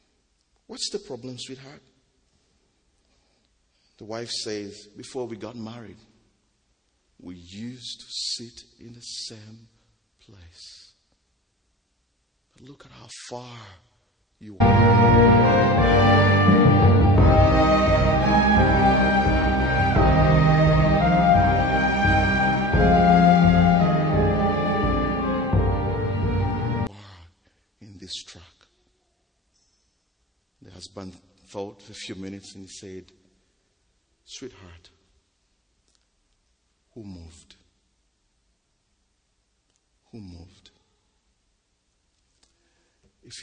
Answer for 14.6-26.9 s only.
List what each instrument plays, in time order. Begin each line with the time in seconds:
Already playing: double bass section G1, cello section A#2, trombone section D3 G3, viola section G3 A#3, french horn section A#3 F4, violin section G4 A#4, trumpet A#4
14.72 viola section A#3 D4, violin section A#4
14.89 viola section G3 A#3, violin section G4
15.08 double bass section G1, viola section A#3 D4, violin section A#4, taiko
15.25 viola section G3 A#3, violin section G4
15.42 cello section C3, viola section A#3 D4, violin section A#4 C5, trumpet C5
15.60 viola section G3 A#3, violin section G4
15.78 double bass section G1, cello section D3, viola section A#3 D4, violin section A#4 D5, trumpet D5, taiko
15.96 viola section G3 A#3, violin section G4
16.13 viola section A#3 D4, violin section A#4
16.29 viola section G3 A#3, violin section G4
16.48 double bass section G1, viola section A#3 D4, violin section A#4, taiko high
16.65 viola section G3 A#3, violin section G4, taiko mid
16.82 viola section A#3 D4, violin section A#4, taiko low-mid
16.98 viola section G3 A#3, violin section G4, taiko low
17.15 double bass section C2, trombone section C3 G3, viola section D#3 C4, cello section D#3, french horn section C4 G4, violin section D#4 D#5, trumpet D#5, taiko
17.33 viola section G3 D#4, taiko low-mid
17.37 violin section G4
17.49 viola section D#3 C4
17.54 violin section D#4
17.67 viola section G3 D#4
17.72 violin section G4
17.86 double bass section C2, viola section D#3 C4, violin section D#4, taiko
18.02 viola section G3 D#4
18.07 violin section G4
18.20 viola section D#3 C4, cello section G#3, violin section G#5, trumpet G#5
18.25 violin section D#4
18.38 viola section G3 D#4, violin section G4
18.54 double bass section C2, trombone section C3 G3, viola section D#3 C4, cello section G3, french horn section C4 G4, violin section G5, taiko
18.58 violin section D#4, trumpet G5
18.73 viola section G3 D#4, violin section G4
18.91 viola section D#3 C4, violin section D#4
19.08 viola section G3 D#4, violin section G4
19.25 double bass section C2, viola section D#3 C4, violin section D#4, taiko
19.41 viola section G3 D#4
19.45 violin section G4
19.59 viola section D#3 C4, cello section G3, violin section D#4 G5, trumpet G5
19.76 viola section G3 D#4, violin section G4, taiko low-mid
19.92 double bass section C2, trombone section C3 G3, viola section D#3 C4, cello section D#3, french horn section C4 G4, violin section D#4, taiko
19.97 violin section D#5, trumpet D#5
20.11 viola section G3 D#4, violin section G4
20.28 viola section D#3 C4, violin section D#4
20.45 viola section G3 D#4, violin section G4
20.63 double bass section C2, viola section D#3 C4, violin section D#4, taiko
20.79 viola section G3 D#4, violin section G4
20.98 viola section D#3 C4, cello section F3, violin section D#4 F5, trumpet F5
21.16 viola section G3 D#4, violin section G4
21.34 double bass section C2, trombone section C3 G3, viola section D#3 C4, cello section G3, french horn section C4 G4, violin section D#4 G5, trumpet G5, taiko
21.51 viola section G3 D#4, violin section G4
21.69 viola section D#3 C4, violin section D#4
21.87 viola section G3 D#4, violin section G4
22.03 double bass section C2, viola section D#3 C4, violin section D#4, taiko
22.21 viola section G3 D#4, violin section G4
22.38 viola section D#3 C4, violin section D#4
22.56 viola section G3 D#4, violin section G4
22.73 double bass section F2, trombone section C3 G#3, cello section F3, viola section G3 C4, french horn section C4 G4, violin section G#4 F5, trumpet F5, taiko
22.91 viola section G3 G#3, violin section G4
23.09 viola section G3 C4, violin section G#4
23.26 viola section G3 G#3, violin section G4
23.44 double bass section F2, viola section G3 C4, violin section G#4, taiko
23.61 viola section G3 G#3, violin section G4
23.78 cello section D#3, viola section G3 C4, violin section G#4 D#5, trumpet D#5
23.97 viola section G3 G#3, violin section G4
24.12 double bass section F2, trombone section C3 G#3, cello section D3, viola section G3 C4, french horn section C4 G4, violin section G#4 D5, trumpet D5, taiko
24.32 viola section G3 G#3, violin section G4
24.49 viola section G3 C4, violin section G#4
24.66 viola section G3 G#3, violin section G4
24.83 double bass section F2, viola section G3 C4, violin section G#4, taiko
25.00 viola section G3 G#3, violin section G4
25.16 cello section C3, viola section G3 C4, violin section C5, trumpet C5
25.20 violin section G#4
25.35 viola section G3 G#3, violin section G4
25.50 double bass section G2, cello section A#2, viola section D3 A#3, french horn section A#3, violin section A#4, trumpet A#4, taiko
25.55 trombone section D3 G3, french horn section G4
25.62 timpani G2
25.69 timpani G2, viola section G3 D4, violin section G4
25.76 timpani G2
25.83 timpani G2
25.87 viola section D3 A#3, violin section A#4
25.91 timpani G2
25.99 timpani G2
26.04 timpani G2, viola section G3 D4, violin section G4
26.13 timpani G2
26.21 timpani G2, double bass section G2, viola section D3 A#3, violin section A#4, taiko
26.28 timpani G2
26.36 timpani G2, viola section G3 D4
26.41 timpani G2, violin section G4
26.50 timpani G2
26.56 timpani G2, viola section D3 A#3
26.60 violin section A#4
26.65 timpani G2
26.73 timpani G2, viola section G3 D4
26.77 timpani G2, violin section G4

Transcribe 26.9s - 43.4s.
are in this track. The husband thought for a few minutes and he said, Sweetheart, who moved? Who moved? If